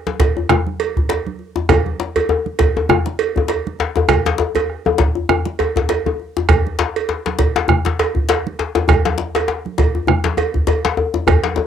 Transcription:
0.07 djembe slap, high conga
0.20 bombo low, cowbell, djembe slap
0.36 high conga, djembe tone
0.49 bombo rim, djembe slap, low conga, djembe bass
0.67 high conga
0.80 cowbell, djembe slap
0.97 bombo low, djembe slap, djembe tone
1.09 cowbell, djembe slap
1.26 high conga
1.39 djembe slap
1.56 djembe slap, djembe tone
1.69 bombo rim, bombo low, cowbell, djembe tone, high conga, low conga, djembe bass
1.86 djembe slap, high conga
2.00 djembe slap
2.16 cowbell, djembe slap, djembe tone
2.29 bombo rim, djembe tone
2.46 djembe slap, high conga
2.59 bombo low, cowbell, djembe slap
2.76 high conga, djembe tone
2.89 bombo rim, djembe tone, low conga, djembe bass
3.06 djembe slap, high conga
3.19 cowbell, djembe slap
3.36 bombo low, djembe slap, djembe tone
3.38 djembe tone
3.48 cowbell, djembe slap
3.67 high conga
3.79 djembe slap
3.96 djembe slap, djembe tone
4.08 bombo rim, bombo low, cowbell, high conga, djembe tone, djembe bass, low conga
4.25 djembe slap, high conga
4.38 djembe slap, djembe tone
4.55 cowbell, djembe slap, djembe tone
4.56 djembe tone
4.70 bombo rim
4.85 djembe slap, high conga, djembe tone
4.98 bombo low, djembe slap
5.15 djembe tone, high conga
5.29 bombo rim, djembe tone, djembe bass, low conga
5.45 djembe slap, high conga
5.59 cowbell, djembe slap, djembe tone
5.76 bombo low, djembe slap, djembe tone
5.89 cowbell, djembe slap
6.06 djembe tone, high conga
6.20 djembe slap
6.37 djembe slap, djembe tone
6.49 bombo rim, bombo low, cowbell, djembe slap, djembe bass, low conga
6.66 djembe slap, high conga
6.79 bombo rim, djembe slap
6.96 cowbell
7.09 djembe slap, high conga
7.26 djembe slap, high conga
7.39 bombo low, cowbell, djembe slap
7.56 djembe slap, djembe tone
7.68 bombo rim, high conga, djembe bass, low conga
7.85 djembe slap, high conga
7.99 bombo rim, cowbell, djembe slap
8.15 bombo low, djembe tone, high conga
8.29 cowbell, djembe slap
8.47 high conga
8.59 bombo rim, djembe slap, high conga
8.75 bombo rim, djembe slap, djembe tone
8.88 bombo rim, bombo low, cowbell, high conga, djembe bass, low conga
9.05 djembe slap, high conga
9.18 djembe slap
9.35 cowbell, djembe slap, djembe tone
9.48 bombo rim, djembe slap
9.65 djembe slap, high conga
9.78 bombo low, cowbell, djembe slap
9.95 djembe tone, high conga
10.07 bombo rim, djembe bass, low conga
10.24 djembe slap, high conga
10.37 cowbell, djembe slap, djembe tone
10.54 bombo low, djembe slap, djembe tone
10.67 cowbell, djembe slap, djembe bass
10.85 djembe slap, high conga
10.97 djembe slap, djembe tone
11.14 djembe slap, djembe tone
11.27 bombo rim, bombo low, cowbell, high conga, djembe bass, low conga
11.44 djembe slap, high conga
11.56 djembe slap, djembe tone

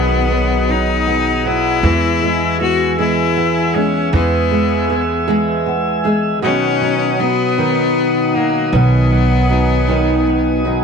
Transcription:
Already playing: B1 B2 D#3 F#3 B3 D#4 G#4 B4 D#5 F#5 D#6
0.29 F#3 B3 D#4 B4
0.68 B2 D#3 F#3 B3 D#4 B4
1.07 B3
1.45 F#3 B3 E4 B4
1.83 E2 E3 G#3 B3 E4 G#4 E5 G#5 E6
2.22 G#3
2.60 G#3 B3 E4 F#4 G#4
2.98 E3 G#3 B3 E4 G#4
3.36 B3
3.74 G#3 B3 C#4 E4 G#4
4.13 E2 E3 G#3 B3 E4 G#4
4.51 G#3
4.89 G#3 B3 E4 G#4
5.28 E3 G#3 B3 E4 G#4
5.66 B3
6.04 G#3 B3 E4 G#4
6.42 B1 B2 D#3 F#3 B3 C#4 D#4 F#4 B4 D#5 F#5 D#6
6.81 F#3
7.19 F#3 B3 D#4 B4
7.58 B2 D#3 F#3 B3 D#4 B4
8.35 F#3 A#3 D#4
8.73 B1 B2 D#3 F#3 B3 D#4 B4 G#5
9.12 F#3
9.49 F#3 B3 D#4 B4
9.87 B2 D#3 F#3 B3 D#4 B4
10.27 B3
10.65 F#3 B3 D#4 B4

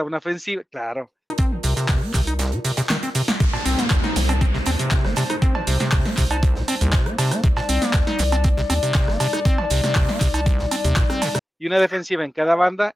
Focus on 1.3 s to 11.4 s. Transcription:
Already playing: F4 A#4 D5 A5
1.38 C4, kick, closed hi-hat, shaker
1.51 D#3
1.63 C2 C3, closed hi-hat, open hi-hat, shaker
1.76 C3, snare, closed hi-hat, shaker
1.88 D#2 C3, kick, snare, clap, closed hi-hat, open hi-hat, shaker
2.02 A#3
2.14 C2 C3, kick, clap, closed hi-hat, open hi-hat, shaker
2.27 D#4, closed hi-hat, shaker
2.39 C2, snare, closed hi-hat, shaker
2.52 C3, closed hi-hat
2.64 C3, snare, closed hi-hat, open hi-hat, shaker
2.77 C3, snare, closed hi-hat, shaker
2.89 D#3, snare, clap, closed hi-hat, shaker
3.03 C4, snare, closed hi-hat
3.15 C3, snare, closed hi-hat, open hi-hat, shaker
3.28 A#3, snare, closed hi-hat, shaker
3.40 C2 C3 G3 D#4 C5, kick, closed hi-hat, downlifter, shaker
3.53 A#2, snare, cowbell
3.65 C2 C4, closed hi-hat, open hi-hat, shaker
3.78 A#3, snare, closed hi-hat, shaker
3.90 D#2 C3, kick, snare, clap, closed hi-hat, cowbell, shaker
4.04 D#4, snare
4.16 C2 C3, closed hi-hat, open hi-hat, shaker
4.29 C4, closed hi-hat, cowbell, shaker
4.41 C4, kick, closed hi-hat, shaker
4.54 C3, snare
4.66 D#2 C4, closed hi-hat, open hi-hat, cowbell, shaker
4.79 C3, closed hi-hat, shaker
4.91 C3, kick, snare, clap, closed hi-hat, shaker
5.05 G1 A#3, cross-stick, snare
5.16 C3, closed hi-hat, open hi-hat, cowbell, shaker
5.30 D#4, cross-stick, closed hi-hat, shaker
5.42 C4, kick, closed hi-hat, shaker
5.55 D#3, cowbell
5.67 C2 C3, closed hi-hat, open hi-hat, shaker
5.80 C3, snare, closed hi-hat, shaker
5.92 D#2 C3, kick, snare, clap, closed hi-hat, open hi-hat, cowbell, shaker
6.05 A#3, snare
6.17 C2 C3, kick, clap, closed hi-hat, open hi-hat, shaker
6.31 D#4, closed hi-hat, cowbell, shaker
6.43 C2, kick, closed hi-hat, shaker
6.55 C3, snare
6.68 C4, closed hi-hat, open hi-hat, cowbell, shaker
6.81 C2 D#2, closed hi-hat, shaker
6.92 C3, kick, snare, clap, closed hi-hat, shaker
7.06 A#3, cross-stick, closed hi-hat
7.18 C3, snare, closed hi-hat, open hi-hat, cowbell, shaker
7.31 A#3, cross-stick, snare, closed hi-hat, shaker
7.44 C2 C3 D5, kick, closed hi-hat, shaker
7.56 A#2, snare, cowbell
7.69 C2 C4, closed hi-hat, open hi-hat, shaker
7.82 A#3, snare, closed hi-hat, shaker
7.93 D#2 C3, kick, snare, clap, closed hi-hat, cowbell, shaker
8.07 D#4, snare
8.19 C2 C3, closed hi-hat, open hi-hat, shaker
8.32 C4, closed hi-hat, cowbell, shaker
8.44 C4, kick, closed hi-hat, shaker
8.57 C3, snare
8.70 D#2 C4, closed hi-hat, open hi-hat, cowbell, shaker
8.83 C3, closed hi-hat, shaker
8.94 C3, kick, snare, clap, closed hi-hat, shaker
9.08 G1 A#3, cross-stick, snare
9.20 C3, closed hi-hat, open hi-hat, cowbell, shaker
9.33 D#4, cross-stick, closed hi-hat, shaker
9.45 C4, kick, closed hi-hat, shaker
9.58 D#3, cowbell
9.70 C2 C3, closed hi-hat, open hi-hat, shaker
9.84 C3, snare, closed hi-hat, shaker
9.95 D#2 C3, kick, snare, clap, closed hi-hat, open hi-hat, cowbell, shaker
10.09 A#3, snare
10.20 C2 C3, kick, clap, closed hi-hat, open hi-hat, shaker
10.34 D#4, closed hi-hat, cowbell, shaker
10.46 C2, kick, closed hi-hat, shaker
10.59 C3, snare
10.71 C4, closed hi-hat, open hi-hat, cowbell, shaker
10.84 D#2 C3, closed hi-hat, shaker
10.96 A#2, kick, snare, clap, closed hi-hat, shaker
11.10 C4, cross-stick, closed hi-hat
11.22 C3, snare, closed hi-hat, open hi-hat, cowbell, shaker
11.34 C3, cross-stick, snare, closed hi-hat, shaker

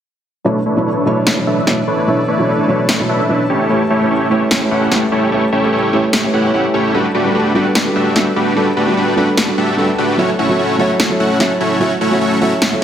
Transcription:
0.45 B2 E3 F#3 A3 B3 C#4 D4 E4 A4 B4 C#5
0.66 A3 D4 E4 B4 C#5
0.76 B2 F#3 A3 D4 E4 C#5
0.86 A3 D4 E4 B4 C#5
1.05 B2 F#3 A3 D4 E4 B4 C#5
1.27 A3 D4 E4 B4 C#5, snare
1.37 B2 F#3 A3 D4 E4 C#5
1.47 A3 D4 E4 B4 E5
1.66 B2 F#3 A3 D4 E4 B4 C#5 E5, snare
1.88 A3 D4 E4 B4 C#5
2.07 B2 F#3 A3 D4 E4 B4 C#5
2.28 A3 D4 E4 B4 C#5
2.38 B2 F#3 A3 D4 E4 C#5
2.48 A3 D4 E4 B4 C#5
2.67 B2 F#3 A3 D4 E4 B4 C#5
2.89 A3 D4 E4 B4 C#5, snare
2.99 B2 F#3 A3 D4 E4 C#5
3.09 A3 D4 E4 B4 E5
3.28 B2 F#3 A3 D4 E4 B4 C#5 E5
3.50 G3 A3 C#4 E4 G4 C#5
3.69 A3 C#4 E4 G4 B4 C#5
3.90 A3 C#4 E4 G4 C#5
4.01 A3 E4 G4 B4 C#5
4.11 A3 C#4 E4 G4 C#5
4.30 A3 C#4 E4 G4 B4 C#5
4.51 A3 C#4 E4 G4 C#5, snare
4.61 A3 E4 G4 B4 C#5
4.71 A3 C#4 E4 G4 F#5
4.90 A3 C#4 E4 G4 B4 C#5 F#5, snare
5.12 A3 C#4 E4 G4 C#5
5.31 A3 C#4 E4 G4 B4 C#5
5.52 A3 C#4 E4 G4 C#5
5.63 A3 E4 G4 B4 C#5
5.73 A3 C#4 E4 G4 C#5
5.92 A3 C#4 E4 G4 B4 C#5
6.13 A3 C#4 E4 G4 C#5, snare
6.23 A3 E4 G4 B4 C#5
6.33 A3 C#4 E4 G4 F#5
6.44 A3 E4 G4 B4 C#5
6.53 A3 C#4 E4 G4 B4 C#5 F#5
6.74 A3 C#4 E4 G4 C#5
6.93 G3 A3 B3 D4 F#4 G4 A4 B4
7.14 A3 D4 F#4 G4 B4
7.25 G3 D4 F#4 A4 B4
7.35 A3 D4 F#4 G4 B4
7.54 G3 A3 D4 F#4 G4 A4 B4
7.75 A3 D4 F#4 G4 B4, snare
7.86 G3 D4 F#4 A4 B4
7.96 A3 D4 F#4 G4 E5
8.15 G3 A3 D4 F#4 G4 A4 B4 E5, snare
8.36 A3 D4 F#4 G4 B4
8.55 G3 A3 D4 F#4 G4 A4 B4
8.77 A3 D4 F#4 G4 B4
8.87 G3 D4 F#4 A4 B4
8.97 A3 D4 F#4 G4 B4
9.16 G3 A3 D4 F#4 G4 A4 B4
9.37 A3 D4 F#4 G4 B4, snare
9.48 G3 D4 F#4 A4 B4
9.58 A3 D4 F#4 G4 E5
9.77 G3 A3 D4 F#4 G4 A4 B4 E5
9.98 A3 D4 F#4 G4 B4
10.18 F#3 A3 C#4 E4 F#4 A4 C#5 E5
10.39 A3 C#4 E4 F#4 C#5
10.49 F#3 F#4 A4 C#5 E5
10.59 A3 C#4 E4 F#4 C#5
10.78 F#3 A3 C#4 E4 F#4 A4 C#5 E5
11.00 A3 C#4 E4 F#4 C#5, snare
11.10 F#3 F#4 A4 C#5 E5
11.20 A3 C#4 E4 F#4 F#5
11.39 F#3 A3 C#4 E4 F#4 A4 C#5 E5 F#5, snare
11.60 A3 C#4 E4 F#4 C#5
11.80 F#3 A3 C#4 E4 F#4 A4 C#5 E5
12.01 A3 C#4 E4 F#4 C#5
12.11 F#3 F#4 A4 C#5 E5
12.21 A3 C#4 E4 F#4 C#5
12.40 F#3 A3 C#4 E4 F#4 A4 C#5 E5
12.62 A3 C#4 E4 F#4 C#5, snare
12.72 F#3 F#4 A4 C#5 E5

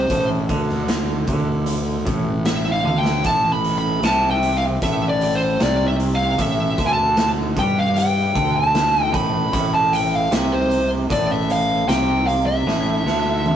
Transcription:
Already playing: C5
0.10 A1 A2, kick, closed hi-hat
0.49 D2 D3, kick, closed hi-hat
0.69 snare
0.88 snare, closed hi-hat
1.27 D2 D3, kick, closed hi-hat
1.66 closed hi-hat
2.06 A1 A2, kick, closed hi-hat
2.45 E5, snare, closed hi-hat
2.72 F5
2.84 D2 D3, high tom
2.98 G5
3.05 snare
3.24 A1 A2 A5, kick, closed hi-hat
3.52 B5
3.64 closed hi-hat
3.78 B5
4.02 C2 C3 A5, snare, closed hi-hat
4.31 G5
4.43 closed hi-hat
4.57 F5
4.82 A1 A2 E5, kick, closed hi-hat
5.09 D5
5.21 closed hi-hat
5.35 C5
5.60 C2 C3 D5, snare, closed hi-hat
5.88 E5
6.00 closed hi-hat
6.15 F5
6.38 A1 A2 E5, kick, closed hi-hat
6.78 D2 D3, kick, closed hi-hat
6.86 G#5
6.93 A5
7.17 snare, closed hi-hat
7.56 G2 G3 G5, kick, closed hi-hat
7.79 F5
7.96 G5, closed hi-hat
8.35 D2 D3, kick, closed hi-hat
8.56 A5
8.75 snare, closed hi-hat
9.03 G5
9.13 A1 A2 B5, kick, closed hi-hat
9.52 A1 A2 B5, kick, closed hi-hat
9.75 A5
9.93 G5, closed hi-hat
10.15 F5
10.31 C2 C3 E5, snare, closed hi-hat
10.53 C5
10.71 closed hi-hat
11.10 A1 A2 D5, kick, closed hi-hat
11.31 E5
11.50 F5, closed hi-hat
11.88 C2 C3 G5, snare, closed hi-hat
12.27 F5, closed hi-hat
12.46 E5
12.66 A1 A2, snare
13.05 D2 D3, snare
13.46 high tom

